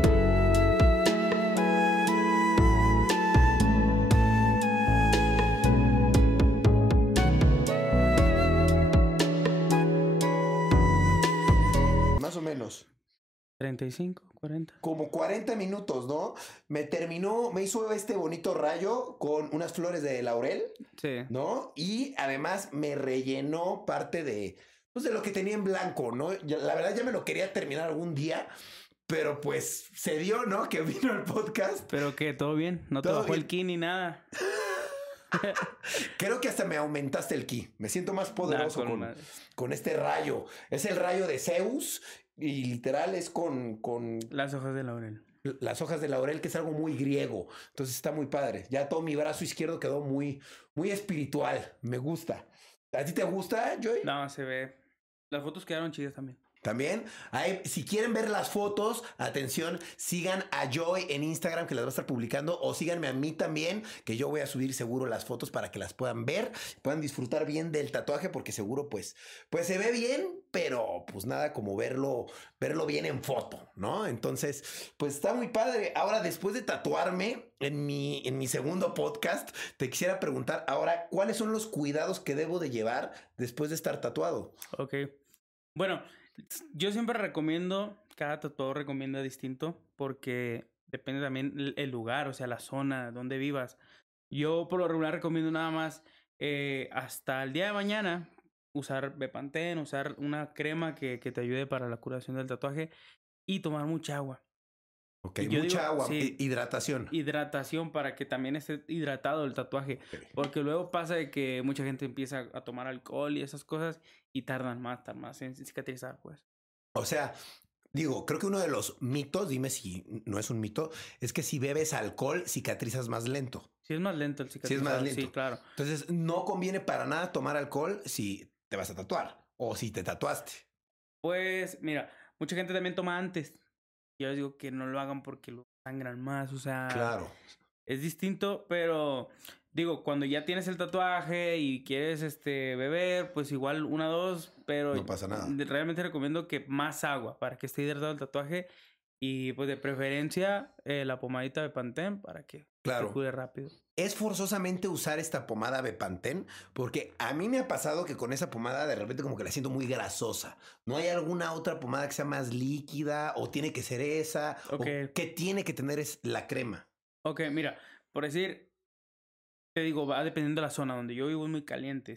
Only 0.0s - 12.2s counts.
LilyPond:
<<
  \new Staff \with { instrumentName = "Flute" } { \time 4/4 \key fis \minor \tempo 4 = 59 e''4. gis''8 b''4 a''8. r16 | a''8 gis''4. r4 fis''8 e''8~ | e''4 r8 gis''8 b''2 | }
  \new Staff \with { instrumentName = "Nylon-string guitar" } { \time 4/4 \key fis \minor <fis gis'>4 <a e' gis'>4 <a e'>4. a8 | <a b'>4 <cis' gis' b'>4 <cis' gis' b'>4 b8 <a' cis''>8 | <e cis''>4 <d' gis' cis''>4 <d' gis' cis''>4. <d' gis' cis''>8 | }
  \new Staff \with { instrumentName = "Synth keys" } { \time 4/4 \key fis \minor <fis e' gis' a'>4 r8 <fis e' gis' b'>8. r16 <fis e' fis' a'>4 <a, gis cis' b'>8~ | <a, gis cis' b'>4 r8 <a, gis cis' b'>8. r16 <a, gis cis' gis'>8 <b, dis a cis' cis''>4 | <e d' fis' gis' cis''>4 r8 <e d' fis' gis' b'>8. r16 <e d' fis' gis' b'>4. | }
  \new Staff \with { instrumentName = "Analog synth bass" } { \clef bass \time 4/4 \key fis \minor fis,,8. r4. r16 a,,8 r16 b,,16 a,,8 | a,,8 r16 a,,8. b,,8 a,,8 a,,16 r16 b,,16 cis,16 r16 b,,16 | e,,8. r4. r16 fis,,8 r16 gis,,16 e,,8 | }
  \new DrumStaff \with { instrumentName = "Drums" } \drummode { \time 4/4 <hh bd>8 hh16 bd16 <hh sn>16 ss16 hh8 hh8 bd8 <hh sn>16 bd16 hh8 | <hh bd>8 hh8 <hh sn>16 ss16 hh8 <hh bd>16 bd16 bd16 bd16 <hh sn>16 bd16 hh8 | <hh bd>8 hh16 bd16 <hh sn>16 ss16 hh8 hh8 bd8 <hh sn>16 bd16 hh8 | }
>>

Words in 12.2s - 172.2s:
Más o menos. 35, 40. Como 40 minutos, ¿no? Me terminó, me hizo este bonito rayo con unas flores de laurel, Sí. ¿no? Y además me rellenó parte de, pues de lo que tenía en blanco, ¿no? La verdad ya me lo quería terminar algún día, pero pues se dio, ¿no? Que vino el podcast. Pero que todo bien, no te Todo bajó bien. el ki ni nada. Creo que hasta me aumentaste el ki. Me siento más poderoso Nah, con con este rayo. Es el rayo de Zeus y literal es con, con Las hojas de laurel. las hojas de laurel, que es algo muy griego. Entonces está muy padre. Ya todo mi brazo izquierdo quedó muy, muy espiritual. Me gusta. ¿A ti te gusta, Joy? No, se ve. Las fotos quedaron chidas también. También, si quieren ver las fotos, atención, sigan a Joy en Instagram que las va a estar publicando o síganme a mí también, que yo voy a subir seguro las fotos para que las puedan ver, puedan disfrutar bien del tatuaje porque seguro pues pues se ve bien, pero pues nada como verlo verlo bien en foto, ¿no? Entonces, pues está muy padre. Ahora después de tatuarme en mi en mi segundo podcast, te quisiera preguntar ahora cuáles son los cuidados que debo de llevar después de estar tatuado. Ok. Bueno, yo siempre recomiendo, cada tatuador recomienda distinto porque depende también el, lugar, o sea, la zona donde vivas. Yo por lo regular recomiendo nada más eh, hasta el día de mañana usar Bepantén, usar una crema que, que te ayude para la curación del tatuaje y tomar mucha agua. Ok, Yo mucha digo, agua, sí. hi- hidratación. Hidratación para que también esté hidratado el tatuaje. Porque luego pasa de que mucha gente empieza a tomar alcohol y esas cosas y tardan más, tardan más en cicatrizar, pues. O sea, digo, creo que uno de los mitos, dime si no es un mito, es que si bebes alcohol cicatrizas más lento. Sí es más lento el Sí cicatrizar. es más lento. Sí, claro. Entonces, no conviene para nada tomar alcohol si te vas a tatuar o si te tatuaste. Pues, mira, mucha gente también toma antes. Yo les digo que no lo hagan porque lo sangran más, o sea, Claro. es distinto, pero digo, cuando ya tienes el tatuaje y quieres este beber, pues igual una dos, pero No pasa nada. Realmente recomiendo que más agua para que esté hidratado el tatuaje y pues de preferencia eh, la pomadita de Pantene para que Claro. se cure rápido. Es forzosamente usar esta pomada Bepantén porque a mí me ha pasado que con esa pomada de repente como que la siento muy grasosa. ¿No hay alguna otra pomada que sea más líquida o tiene que ser esa? Ok. ¿O ¿Qué tiene que tener es la crema? Ok, mira, por decir, te digo, va dependiendo de la zona donde yo vivo es muy caliente.